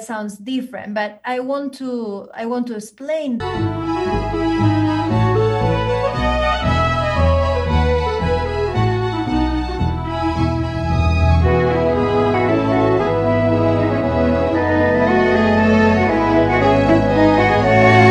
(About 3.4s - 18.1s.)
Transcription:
Already playing: F#5 A5 B5
3.45 F#4
3.56 G#1 G#2 E4
3.82 E5 G#5 B5
3.98 F#4
4.08 G#1 G#2 G#4
4.34 E4 E5 G#5 B5
4.60 G#1 G#2 D#4
4.85 E5 G#5 B5
5.01 E4
5.10 A1 A2 F#4 C#5 F#5 A5
5.36 A4 C#5 F#5 A5
5.63 A1 A2 B4
5.87 C#5 F#5 A5
6.04 C#5
6.13 B1 B2 D#5 F#5 A5
6.39 F#5 A5
6.54 F#5
6.65 E1 E2 E5 G#5 B5
6.90 E5 G#5 B5
7.05 D#5
7.17 E1 E2 C#5
7.41 E5 G#5 B5
7.56 B4
7.68 D#2 B4 F#5 A5 B5
7.95 F#5 A5 B5
8.08 A4
8.21 E1 E2 B4 E5 G#5 B5
8.48 G#4 E5 G#5 B5
8.74 A1 A2 F#4 F#5 A5
9.01 F#5 A5
9.15 E4
9.27 B1 B2 D#4 F#5 A5
9.54 F#5 A5
9.69 F#4
9.81 E1 E2 E4
9.89 E2
9.96 E2
10.04 E2
10.09 E5 G#5 B5
10.13 E2
10.22 E2
10.29 E2
10.36 E1 E2 C#6
10.45 E2
10.52 E2
10.60 E2 E5
10.64 G#5 B5
10.68 E2
10.75 E2
10.84 E2
10.90 E1 E2 D#6
10.99 E2
11.06 E2
11.14 E2 E5 G#5
11.22 E2
11.29 E2 C#6
11.44 E2 E3 B3 F#4 G#4 B4 E5 F#5 G#5
11.70 E4 E5
11.95 G#1 G#3 G#4 G#5 B5
12.34 F#4 F#5
12.47 A1 A3 C#4 E4 A4 C#5 E5 A5
12.73 F#4 F#5
12.99 G#1 B3 G#4 B4 E5 G#5
13.24 E4 E5
13.51 G#3 B3 E4 G#4 E5
13.77 D#4 D#5
13.90 C#4 C#5
14.03 E1 B3 C#4 G#4 B4 E5
14.42 E4 E5
14.54 F#1 B3 D#4 B4 D#5 A5
14.58 A3
14.94 E4 E5
15.05 A3 F#4 D#5 F#5
15.33 G#4 G#5
15.58 A3 A4 C#5 A5
15.96 F#4 F#5
16.09 G#1 G#3 B3 E4 B4 E5 G#5
16.47 F#4 F#5
16.61 C#4 G#4 E5 G#5
16.87 E4 E5
17.11 B3 D#4 D#5 G#5
17.15 B3
17.38 F#4 F#5
17.50 G#4 G#5
17.63 A1 A3 C#4 F#4 C#5 F#5 A5
17.89 F#5

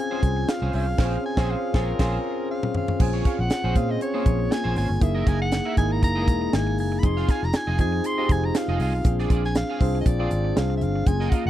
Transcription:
Already playing: C4 C#4 F4 G#4
0.00 G#5
0.11 C4 C#4 F4 G#4 C5
0.23 C2, muted clean electric guitar stroke, kick, closed hi-hat
0.36 muted clean electric guitar stroke
0.48 F5, muted clean electric guitar stroke, snare, closed hi-hat
0.62 C2 C#4 G#4 C5
0.73 C2 C#4 G#4 C5 F5, open hi-hat
0.87 B1, muted clean electric guitar stroke
0.98 A#1 C4 C#4 F4 G#4 C5, kick, snare, crash
1.05 G#4
1.26 G#5
1.37 A#1 C4 C#4 F4 G#4 C5, kick, snare
1.44 G#4
1.51 F5
1.74 A#1 C4 C#4 F4 G#4 A#4 C#5, kick, snare
1.99 A#1 C4 C#4 F4 G#4 C5, kick, snare, crash
2.51 F5
2.63 mid tom
2.74 F5, floor tom
2.88 floor tom
3.00 A#1 C4 C#4 F4 G#4 G#5, muted clean electric guitar stroke, kick, crash
3.14 C#4 G#4 C#5
3.25 C#4 G#4 C#5 F5, kick, closed hi-hat
3.39 A#1 F#5, muted clean electric guitar stroke
3.50 muted clean electric guitar stroke, snare, closed hi-hat
3.64 A#1 C#4 G#4 C5
3.75 A#2 C4 C#4 F4 G#4 F5, muted clean electric guitar stroke, kick, closed hi-hat
3.89 D#5, muted clean electric guitar stroke
4.01 C#5, muted clean electric guitar stroke, closed hi-hat
4.14 A#3 C#4 F4 G#4 C5
4.25 A#1, muted clean electric guitar stroke, kick, closed hi-hat
4.39 muted clean electric guitar stroke
4.51 G#5, muted clean electric guitar stroke, snare, closed hi-hat
4.64 A#1 C#4 G#4 C5
4.76 G#1 C#4 G#4 C5 G#5, open hi-hat
4.89 G1, muted clean electric guitar stroke
5.01 F#1 A#3 D#4 E4 G#4 E5, muted clean electric guitar stroke, kick, closed hi-hat
5.15 E4 A#4 D#5
5.26 F#1 E4 A#4 D#5 G#5, kick, closed hi-hat
5.40 F#5, muted clean electric guitar stroke
5.52 muted clean electric guitar stroke, snare, closed hi-hat
5.65 E4 A#4 E5
5.77 G#1 A#3 D#4 E4 G#4 G#5, muted clean electric guitar stroke, kick, closed hi-hat
5.90 A#5, muted clean electric guitar stroke
6.02 F#1 A#5, muted clean electric guitar stroke, kick, closed hi-hat
6.15 G#3 D#4 E4 G#4 A#4 D#5
6.22 A#3
6.27 E1, muted clean electric guitar stroke, kick, closed hi-hat
6.41 muted clean electric guitar stroke
6.53 G#1 G#5, muted clean electric guitar stroke, snare, closed hi-hat
6.67 muted clean electric guitar stroke
6.78 F#1 G#5, open hi-hat
6.92 muted clean electric guitar stroke
6.99 C4 D#4 B5, kick, closed hi-hat
7.03 F1 F4 G#4 C6, muted clean electric guitar stroke
7.17 F4 G#4 F5, snare
7.29 F4 G#4 F5 G#5, kick, snare, closed hi-hat
7.42 F1 A#5, muted clean electric guitar stroke, snare
7.53 G#5, muted clean electric guitar stroke, snare, closed hi-hat
7.67 F1 F4 G#4 D#5
7.78 F2 C4 D#4 F4 G#4 G#5, muted clean electric guitar stroke, kick, closed hi-hat
7.92 muted clean electric guitar stroke
8.04 C6, muted clean electric guitar stroke, closed hi-hat
8.18 C4 D#4 F4 G4 G#4 D#5
8.25 G#4
8.29 F1 G#5, muted clean electric guitar stroke, kick, closed hi-hat
8.44 A#5, muted clean electric guitar stroke
8.55 F5, muted clean electric guitar stroke, snare, closed hi-hat
8.68 F1 F4 G#4 D#5
8.80 C2 F4 G#4 D#5 F5, open hi-hat
8.93 B1, muted clean electric guitar stroke
9.04 A#1 C4 C#4 F4 G#4, muted clean electric guitar stroke, kick, closed hi-hat
9.11 D4
9.19 F4 G#4 D5, snare
9.30 A#1 F4 G#4 D5, kick, closed hi-hat
9.44 G#5, muted clean electric guitar stroke, snare
9.55 F5, muted clean electric guitar stroke, snare, closed hi-hat
9.70 F4 G#4 F5
9.80 C2 C4 D4 F4 G#4, muted clean electric guitar stroke, kick, open hi-hat
9.95 muted clean electric guitar stroke
10.01 D#5
10.06 A#1 D5, muted clean electric guitar stroke, kick, closed hi-hat
10.19 C4 D4 F4 G#4 D5
10.31 G#1, muted clean electric guitar stroke, closed hi-hat
10.45 muted clean electric guitar stroke
10.56 C2 F5, muted clean electric guitar stroke, snare, closed hi-hat
10.70 muted clean electric guitar stroke
10.77 E5
10.81 G1 F5, closed hi-hat
10.95 muted clean electric guitar stroke
11.06 F#1 A3 C#4 F4 G#4 G#5, muted clean electric guitar stroke, kick, closed hi-hat
11.13 A#3
11.20 F4 A#4 D#5, snare
11.30 F4 A#4 D#5 F5 F#5, kick, closed hi-hat
11.46 F#1, muted clean electric guitar stroke

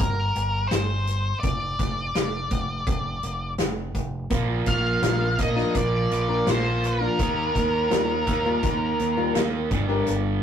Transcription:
0.00 G1 A#4, kick, closed hi-hat
0.36 G1, closed hi-hat
0.67 G1 C5, snare, closed hi-hat
1.07 closed hi-hat
1.40 F1 D5, kick, closed hi-hat
1.79 F1, kick, snare, closed hi-hat
2.15 F1, snare, closed hi-hat
2.51 F1, kick, closed hi-hat
2.87 F1, kick, closed hi-hat
3.23 F1, closed hi-hat
3.58 F1, snare, closed hi-hat
3.95 F1, kick, closed hi-hat
4.30 A#1 A#2 F3, kick, closed hi-hat
4.34 A#3
4.66 A#1 F5, muted steel-string acoustic guitar stroke, kick, snare, closed hi-hat
5.02 A#1 A#3 D4 F4 A#4, snare, closed hi-hat
5.38 A#2 F3 A#3 D#5, kick, closed hi-hat
5.56 A#3 D4 F4 A#4, snare
5.75 A#1 D5, kick, closed hi-hat
6.11 A#1 D5, closed hi-hat
6.28 A#3 D4 F4 A#4
6.47 A#1 A#2 F3 A#3 C5, snare, closed hi-hat
6.84 A#4, closed hi-hat
7.01 A#3 D4 F4 A#4
7.19 D#2 D#3 A#3 D#4, kick, closed hi-hat
7.55 D#2, muted steel-string acoustic guitar stroke, kick, closed hi-hat
7.90 D#2 G3 A#3 F4 A#4, snare, closed hi-hat
8.27 D#2 D#3 A#3 D#4, kick, closed hi-hat
8.45 G3 A#3 F4 A#4
8.63 D#2, kick, closed hi-hat
9.00 D#2, closed hi-hat
9.17 G3 A#3 F4 A#4
9.34 D#2 D#3 A#3 D#4, snare, closed hi-hat
9.71 G1 G2 D3 G3, kick, closed hi-hat
9.89 G3 D4 G4 A#4
10.07 G1, closed hi-hat

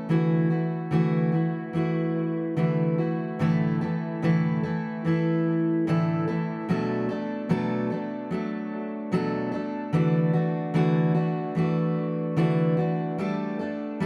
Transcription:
Already playing: C#4
0.09 D3 E3 A3 E4 F#4
0.50 A3 E4 F#4
0.91 D3 E3 A3 E4 F#4
1.32 A3 E4 F#4
1.73 E3 A3 E4 F#4
2.57 D3 E3 A3 E4 F#4
2.98 A3 E4 F#4
3.39 A2 D3 E3 A3 E4 A4
3.81 E3 A3 E4 A4
4.22 A2 D3 E3 A3 E4 A4
4.63 E3 A3 E4 A4
5.05 E3 A3 E4 A4
5.87 A2 D3 E3 A3 E4 A4
6.28 E3 A3 E4 A4
6.69 B2 F#3 A3 D4 A4
7.09 A3 D4 A4
7.49 B2 F#3 A3 D4 A4
7.90 A3 D4 A4
8.31 F#3 A3 D4 A4
9.12 B2 F#3 A3 D4 A4
9.52 A3 D4 A4
9.93 D3 E3 A3 D4 F#4
10.33 A3 D4 F#4
10.74 D3 E3 A3 D4 F#4
11.14 A3 D4 F#4
11.55 E3 A3 D4 F#4
12.37 D3 E3 A3 D4 F#4
12.77 A3 D4 F#4
13.18 G3 A3 D4 A4
13.59 A3 D4 A4
14.00 G3 A3 D4

